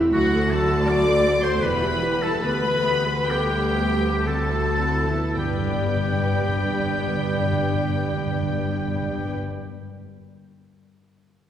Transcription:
Already playing: E3 G3 A3 C4 E4 G4 A4 C5
0.12 D2 D3 F#3 F#4 F#5
0.32 A3 A4
0.49 F#3 D4 F#4 A4 A5
0.69 A3 A4
0.86 F#3 A3 F#4 D5 D6
1.06 A3 A4
1.23 F#3 F#4 A4
1.43 A3 A4 C5 C6
1.61 E1 E2 E3 G4 B4 B5
1.82 G3 E4
2.02 E3 G4 B4
2.22 G3 E4 A4 A5
2.43 D2 D3 B3 G4 B4 B5
2.64 G3 B4
2.84 B3 D4 G4
3.06 G3 B4
3.28 G3 B3 G4 A4 G5
3.52 G3 B4
3.76 B3 G4 B4
4.00 G3 B4
4.25 D3 C4 F#4 A4 A5
4.46 D3
4.51 B3 E4
4.57 D3
4.69 D3
4.80 C4 E4 F#4 B4
4.92 D3
5.03 D3
5.09 B3 E4
5.15 D3
5.36 G1 G2 B3 D4 G4 B4 D5 G5
5.44 G2 G3
5.50 G2 D4
5.58 G2 B4
5.65 G2 D5
5.75 G2
5.82 G2
5.89 G2
5.96 G2
6.04 G2
6.12 G2
6.19 G2
6.26 G2
6.34 G2
6.41 G2
6.49 G2
6.56 G2
6.63 G2
6.71 G2
6.79 G2
6.86 G2
6.93 G2
7.00 G2
7.08 G2
7.16 G2
7.23 G2
7.30 G2
7.37 G2
7.45 G2
7.52 G2
7.60 G2
7.67 G2
7.75 G2
7.82 G2
7.90 G2
7.98 G2
8.05 G2
8.12 G2
8.19 G2
8.27 G2
8.35 G2
8.42 G2
8.50 G2
8.58 G2
8.65 G2
8.72 G2
8.80 G2
8.87 G2
8.95 G2
9.02 G2
9.10 G2
9.18 G2
9.25 G2
9.33 G2
9.41 G2

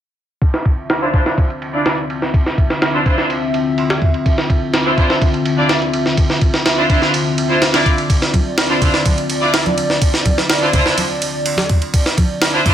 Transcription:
0.42 D3 C4 F4 E5, kick, ride
0.54 snare
0.65 kick, ride
0.90 snare, ride
1.02 D4 E4 F4 C5
1.13 D4 E4 F4 C5, kick, ride
1.26 snare
1.38 kick, ride
1.50 ride
1.62 ride
1.74 D4 E4 F4 D5
1.86 snare, ride
1.98 ride
2.10 ride
2.22 snare
2.34 kick, ride
2.46 snare
2.58 kick, ride
2.70 snare
2.82 snare, ride
2.94 D4 E4 F4 C5
3.05 D4 E4 F4 C5, kick, ride
3.18 snare
3.30 ride
3.54 ride
3.78 ride
3.90 snare
4.02 kick, ride
4.14 ride
4.26 kick, ride
4.38 snare
4.50 kick, ride
4.74 snare, ride
4.86 D4 E4 F4 C5
4.97 D4 E4 F4 C5, kick, ride
5.10 snare
5.22 kick, ride
5.34 ride
5.45 ride
5.58 D4 E4 F4 D5
5.69 snare, ride
5.82 ride
5.93 ride
6.06 snare
6.17 kick, ride
6.30 snare
6.41 kick, ride
6.54 snare
6.66 snare, ride
6.78 D4 E4 F4 C5
6.89 D4 E4 F4 C5, kick, ride
7.02 snare
7.14 ride
7.38 ride
7.50 D4 E4 F4 C5
7.62 snare, ride
7.74 D4 E4 F4 D5, snare, ride
7.86 kick, ride
7.98 ride
8.10 D5, kick, ride
8.22 snare
8.34 kick, ride, high conga
8.58 snare, ride
8.70 D4 E4 F4 C5
8.82 D4 E4 F4 C5, kick, ride, low conga
8.94 snare
9.06 kick, ride, high conga
9.18 ride
9.30 ride
9.42 D4 E4 F4 D5
9.54 snare, ride
9.66 ride, high conga
9.78 ride
9.90 snare
10.02 kick, ride
10.14 snare
10.25 kick, ride, high conga
10.38 snare
10.50 snare, ride
10.62 D4 E4 F4 C5
10.73 D4 E4 F4 C5, kick, ride, low conga
10.86 snare
10.98 ride, high conga
11.22 ride
11.46 ride
11.57 snare, high conga
11.69 kick, ride
11.82 ride
11.94 kick, ride
12.06 snare
12.18 kick, ride, high conga
12.42 snare, ride
12.54 D4 E4 F4 C5
12.66 D4 E4 F4 C5, kick, ride, low conga

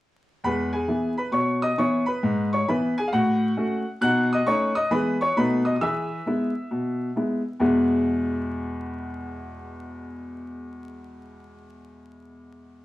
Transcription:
0.44 E2 G#3 B4 B5
0.73 G#4 G#5
0.88 E3 B3 E4
1.18 B4 B5
1.32 B2 C#5 C#6
1.62 D#5 D#6
1.78 E3 B3 E4 C#5 C#6
2.06 B4 B5
2.23 G#2
2.53 C#5 C#6
2.68 E3 B3 E4 B4 B5
2.98 G#4 G#5
3.08 F5
3.13 A2 F#4 F#5
3.57 A3 C#4 F#4
4.01 B2 D#4 F#5 F#6
4.33 D#5 D#6
4.46 A3 C#4 D#4 C#5 C#6
4.75 D#5 D#6
4.91 E3 G#3 B3 E4 G#4 B4 B5
5.21 C#5 C#6
5.37 B2 A3 B3 D#4 B4 B5
5.65 D#5 D#6
5.76 D#6
5.81 E3 G#4 E5 E6
6.26 G#3 B3 E4
6.71 B2
7.16 G#3 B3 E4
7.60 E2 B2 G#3 B3 E4 G#4

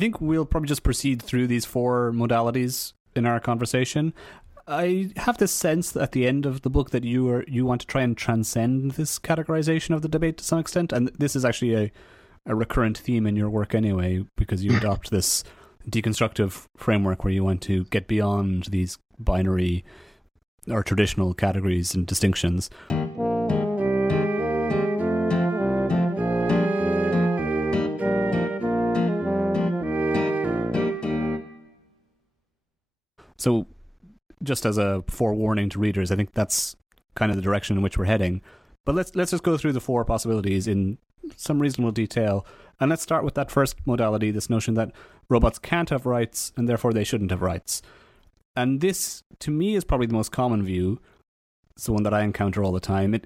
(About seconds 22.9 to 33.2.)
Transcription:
22.90 D#3 G3 A#3
23.16 A#1 A#3
23.49 D#3 G3 G#3 A#3
23.78 C2 G3 G4
24.10 D#3 G3 G#3 C4
24.38 D#2 A#3
24.70 D#3 G3 G#3 C4
24.98 F2 A3 F4
25.30 F3 A3 C4
25.52 A3
25.58 C2 G3
25.90 F3 A3 C4
26.11 G3
26.16 A#1 F3 G#4
26.49 F3 G3 A#3 D4
26.79 F2
27.12 F3 A#3 D4
27.38 D#2 D#3 G4
27.73 G3 A#3 D#4
27.99 A#1 G3 A#4
28.32 F3 G3 A#3 D#4
28.48 G3
28.60 A#1 A#3 F4
28.95 F3 A#3 D4
29.09 G#3
29.21 F2 G3
29.54 F3 A#3 D4
29.70 F3
29.80 D#2 D#3 G4
30.14 G3 A#3 D#4
30.43 A#1 F4
30.73 G3 A#3 D#4 G4
31.02 D#2 D#3 G3 A#3 D#4 G4

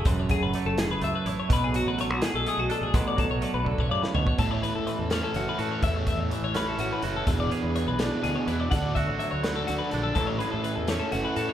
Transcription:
Already playing: F#3 A3
0.05 E1 F#2 B4, kick, closed hi-hat
0.19 C#5
0.29 F#3 G#4, kick, closed hi-hat
0.42 F#1 B4
0.53 A3 C#5, closed hi-hat
0.65 F#1 A4
0.78 G#4, snare, closed hi-hat
0.90 F#1 B4
1.01 C#2 A3 E5, closed hi-hat
1.15 B4
1.26 A1 E4 C#5, closed hi-hat
1.40 C#5
1.49 B1 B2 B4, kick, closed hi-hat
1.64 G#4
1.74 F#3 F#4, closed hi-hat
1.86 A1 B4
1.98 A3 C#5, closed hi-hat
2.10 B1 F#4
2.22 G#4, snare, closed hi-hat
2.34 B1 A4
2.46 A3 G#4, closed hi-hat
2.58 B1 F#4
2.69 D4 A4, closed hi-hat
2.81 A1 G#4
2.94 A1 B2 B4, kick, closed hi-hat
3.08 D5
3.16 F#3 A4, kick, closed hi-hat
3.30 B1 C#5
3.42 A3 D5, closed hi-hat
3.54 B1 B4
3.64 D3 A4, kick
3.78 B1 C#5, kick
3.89 F#2 C#3 D5
4.03 B4, snare
4.14 D2 B2 C#5, floor tom
4.27 C#5, kick
4.38 A1 A2 E3 A3 C#4 E4 A4, kick, closed hi-hat
4.51 C#5
4.63 B4, closed hi-hat
4.75 A2 A4
4.86 E3 B4, closed hi-hat
4.99 E2 A4
5.10 E3 A3 C#4 E4 A4 C#5, snare, closed hi-hat
5.15 A2
5.24 A4
5.34 F#1 E3 A3 C#4 E4 F#4, closed hi-hat
5.38 A4
5.49 B4
5.58 A2 A3 C#4 E4 F#4 A4, closed hi-hat
5.71 C#5
5.82 E2 A2 E3 A3 C#4 E4 A4 E5, kick, closed hi-hat
5.96 C#5
6.07 E5, kick, closed hi-hat
6.18 E2 C#5
6.30 E3 E5, closed hi-hat
6.42 A1 C#5
6.54 A2 E3 A3 C#4 E4 A4 B4, snare, closed hi-hat
6.68 A4
6.78 A1 E3 A3 C#4 E4 F#4 A4, closed hi-hat
6.93 B4
7.02 F#1 A3 C#4 E4 F#4 A4, closed hi-hat
7.16 A4
7.26 E1 E2 E3 B3 D4 G#4 B4, kick, closed hi-hat
7.40 D5
7.51 G#4 C#5, closed hi-hat
7.63 E2 B4
7.76 E3 C#5, closed hi-hat
7.87 B1 B4
7.98 E3 B3 D4 G#4 D5, snare, closed hi-hat
8.11 B4
8.22 D2 B2 E3 B3 D4 G#4, closed hi-hat
8.35 C#5
8.47 E2 B3 D4 E4 G#4 B4, closed hi-hat
8.60 D5
8.70 D2 D3 A3 D4 F#4 F#5, kick, closed hi-hat
8.74 A4
8.82 D5
8.95 F#4 E5, kick, closed hi-hat
9.07 A1 C#5
9.19 F#3 E5, closed hi-hat
9.31 D2 C#5
9.43 D3 A3 D4 F#4 A4 B4, snare, closed hi-hat
9.56 A4
9.67 D2 D3 A3 D4 F#4 A4, closed hi-hat
9.79 B4
9.91 A#1 D4 F#4 A4, closed hi-hat
10.03 A4
10.15 A1 A2 E3 A3 C#4 E4 A4, kick, closed hi-hat
10.27 C#5
10.39 G#4 B4, closed hi-hat
10.52 A2 A4
10.64 E3 B4, closed hi-hat
10.76 E2 A4
10.88 A2 E3 A3 C#4 E4 A4 C#5, snare, closed hi-hat
11.00 A4
11.12 F#1 E3 A3 C#4 E4 F#4 A4, closed hi-hat
11.24 B4
11.36 A2 A3 C#4 E4 F#4 A4, closed hi-hat
11.49 C#5

